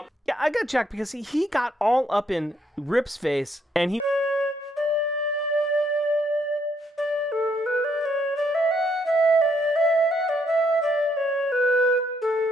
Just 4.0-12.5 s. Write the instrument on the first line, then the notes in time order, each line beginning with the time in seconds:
recorder
4.03 C#5
4.77 D5
6.98 D5
7.32 A4
7.66 B4
7.84 D5
8.01 D5
8.05 C#5
8.37 D5
8.55 E5
8.71 F#5
9.06 E5
9.41 D5
9.76 E5
10.11 F#5
10.29 D5
10.47 E5
10.83 D5
11.17 C#5
11.52 B4
12.22 A4